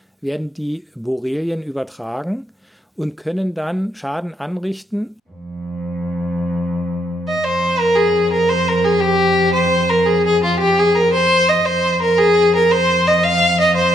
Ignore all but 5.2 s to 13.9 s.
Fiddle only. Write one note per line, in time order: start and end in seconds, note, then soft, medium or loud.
7.28 7.46 D#5 medium
7.44 7.81 C5 medium
7.79 7.97 A#4 medium
7.96 8.32 G#4 medium
8.32 8.50 A#4 medium
8.49 8.70 C5 medium
8.68 8.86 A#4 medium
8.84 9.02 G#4 medium
9.00 9.53 G4 medium
9.53 9.91 C5 medium
9.90 10.08 A#4 medium
10.06 10.25 G#4 medium
10.26 10.41 G#4 medium
10.43 10.58 F4 medium
10.59 10.80 G4 medium
10.79 10.97 G#4 medium
10.95 11.12 A#4 medium
11.13 11.50 C5 loud
11.49 11.67 D#5 medium
11.65 12.01 C5 medium
12.02 12.20 A#4 medium
12.18 12.54 G#4 medium
12.55 12.73 A#4 medium
12.72 13.09 C5 medium
13.08 13.25 D#5 medium
13.24 13.59 F5 loud
13.60 13.75 D#5 medium
13.76 13.94 C5 medium